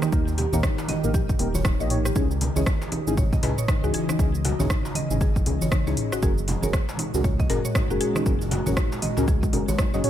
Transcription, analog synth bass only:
0.13 D#2
0.53 D#2
1.04 A#1
1.40 D#1
1.80 A#1
2.16 C#2
2.56 C#2
3.07 G#1
3.43 C#2
3.84 C#2
4.19 C#2
4.60 C#2
5.11 G#1
5.46 C#2
5.87 C#2
6.23 F#1
6.63 F#1
7.14 C#2
7.50 F#1
7.90 F#1
8.26 F#1
8.67 F#1
9.17 C#2
9.53 F#1
9.94 F#1

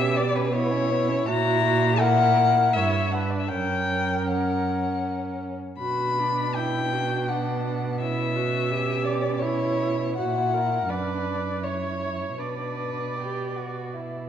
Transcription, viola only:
Already playing: G4
0.55 E4
1.28 F#4
1.65 F#4
2.01 A#4
2.76 C#5
3.14 B4
3.52 A#4
5.81 F#4
6.19 D4
6.57 E4
6.93 F#4
7.29 D4
8.02 E4
8.36 F#4
8.71 G4
9.42 E4
10.19 F#4
10.54 A#4
10.91 B4
11.63 C#5
12.40 D5

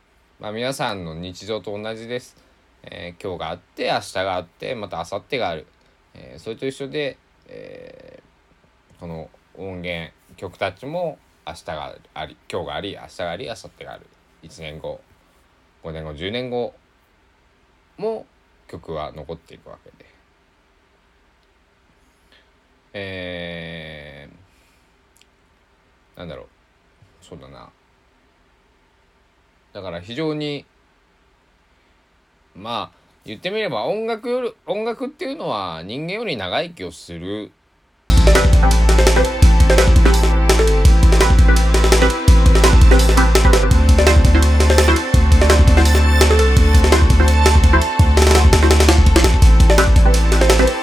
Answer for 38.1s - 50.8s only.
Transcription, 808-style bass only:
Already playing: A1
38.53 A1
39.42 A1
39.96 A1
40.67 G1
40.85 A1
41.39 A1
42.28 A1
42.82 A1
43.53 G1
43.71 D2
44.25 D2
45.14 D2
45.68 D2
46.39 C2
46.57 D2
47.10 D2
47.99 D2
48.53 D2
49.16 A1
49.24 A1
49.42 A1
49.96 A1

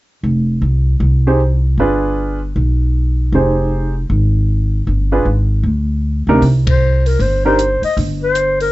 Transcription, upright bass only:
0.23 F1
0.62 C2
1.00 C2
1.77 G1
2.56 B1
3.32 F1
4.10 G#1
4.87 G1
5.25 G#1
5.63 D2
6.27 D2
6.42 C2
7.19 G1
7.82 muted upright bass stroke
7.97 G1

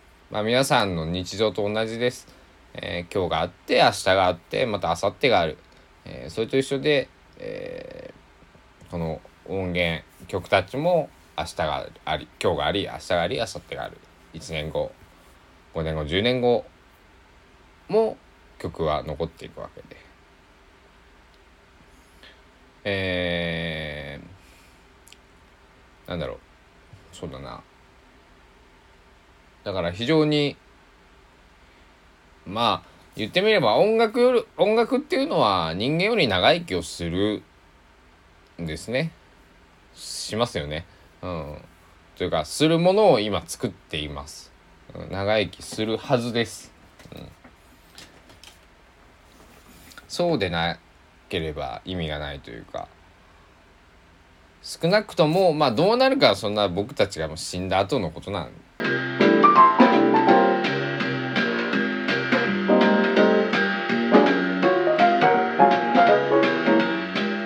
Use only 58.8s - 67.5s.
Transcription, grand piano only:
59.20 G3 A3 D4 E4
59.44 D6
59.56 E5 A5 C6
59.79 E5 G5 B5
59.91 G3 A3 D4 E4
60.14 A5
60.27 G3 C4 C#4 F4 G5
60.31 A#4 C#5
62.68 G3 A#3 C4 D#4
63.16 G3 A3 C4 D#4
64.11 F#3 G#3 D4 G#4
64.63 F4 F#4 C#5
64.87 D#5
65.00 F5
65.22 A#4 C#5 F#5
65.59 F#3 G#3 C#4 F4 C#5 F5 G#5
65.97 F5
66.08 G#4 B4 D#5
66.30 E4 G#4 C#5
66.65 E3 G#3 A#3 C#4

